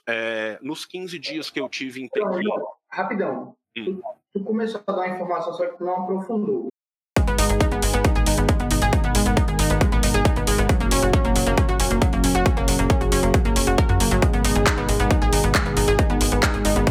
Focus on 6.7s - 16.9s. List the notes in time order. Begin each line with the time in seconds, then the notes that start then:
7.16 B2 D#3 G#3 D#4 G#4, kick, closed hi-hat
7.27 G#1 B3, closed hi-hat
7.38 G#1 D#4, open hi-hat
7.49 G#1 G#4, closed hi-hat
7.60 D#4, kick, closed hi-hat
7.72 G#1 B3, closed hi-hat
7.82 G#1 G#3, open hi-hat
7.93 G#1 B3, closed hi-hat
8.04 D#4, kick, closed hi-hat
8.15 A#1 G#4, closed hi-hat
8.26 G#1 D#4, open hi-hat
8.38 G#1 B3, closed hi-hat
8.49 G#3, kick, closed hi-hat
8.60 G#1 B3, closed hi-hat
8.71 G#1 D#4, open hi-hat
8.82 G#1 G#4, closed hi-hat
8.93 D#4 A#4, kick, closed hi-hat
9.04 G#1 B3, closed hi-hat
9.15 G#1 G#3, open hi-hat
9.26 G#1 B3, closed hi-hat
9.37 D#4, kick, closed hi-hat
9.48 G#1 G#4, closed hi-hat
9.59 G#1 D#4, open hi-hat
9.70 G#1 B3, closed hi-hat
9.81 G#3, kick, closed hi-hat
9.92 A#1 B3, closed hi-hat
10.03 G#1 D#4, open hi-hat
10.14 G#1 G#4, closed hi-hat
10.25 D#4, kick, closed hi-hat
10.36 G#1 B3, closed hi-hat
10.47 G#1 G#3, open hi-hat
10.58 G#1 B3, closed hi-hat
10.69 A#2 C#3 F#3 C#4 F#4, kick, closed hi-hat
10.80 F#1 A#3, closed hi-hat
10.91 F#1 C#4, open hi-hat
11.02 F#1 F#4, closed hi-hat
11.13 C#4, kick, closed hi-hat
11.24 F#1 A#3, closed hi-hat
11.35 F#1 F#3, open hi-hat
11.46 F#1 A#3, closed hi-hat
11.58 C#4, kick, closed hi-hat
11.69 G#1 F#4, closed hi-hat
11.80 F#1 C#4, open hi-hat
11.91 F#1 A#3, closed hi-hat
12.02 F#3, kick, closed hi-hat
12.13 F#1 A#3, closed hi-hat
12.24 F#1 C#4, open hi-hat
12.35 F#1 F#4, closed hi-hat
12.46 G#4, kick, closed hi-hat
12.57 F#1 A#3, closed hi-hat
12.68 F#1 F#3, open hi-hat
12.79 F#1 A#3, closed hi-hat
12.90 C#4, kick, closed hi-hat
13.01 F#1 F#4, closed hi-hat
13.12 F#1 C#4, open hi-hat
13.23 F#1 A#3, closed hi-hat
13.34 F#3, kick, closed hi-hat
13.45 G#1 A#3, closed hi-hat
13.56 F#1 C#4, open hi-hat
13.67 F#1 F#4, closed hi-hat
13.78 A#4, kick, closed hi-hat
13.89 F#2 F#4, closed hi-hat
14.00 F#1 A#3, open hi-hat
14.11 G#1 F#3, closed hi-hat
14.22 B2 D#3 G#3 D#4 G#4, kick, closed hi-hat
14.33 G#1 B3, closed hi-hat
14.44 G#1 D#4, open hi-hat
14.55 G#1 G#4, closed hi-hat
14.66 D#4, kick, clap, closed hi-hat
14.78 G#1 B3, closed hi-hat
14.88 G#1 G#3, open hi-hat
14.99 G#1 B3, closed hi-hat
15.11 D#4, kick, closed hi-hat
15.22 A#1 G#4, closed hi-hat
15.33 G#1 D#4, open hi-hat
15.44 G#1 B3, closed hi-hat
15.55 G#3, kick, clap, closed hi-hat
15.66 G#1 B3, closed hi-hat
15.77 G#1 D#4, open hi-hat
15.88 G#1 G#4, closed hi-hat
15.99 D#4, kick, closed hi-hat
16.10 G#1 B3, closed hi-hat
16.21 G#1 G#3, open hi-hat
16.32 G#1 B3, closed hi-hat
16.43 D#4, kick, clap, closed hi-hat
16.54 G#1 G#4, closed hi-hat
16.65 G#1 D#4, open hi-hat
16.76 G#1 B3, closed hi-hat
16.87 G#3, kick, closed hi-hat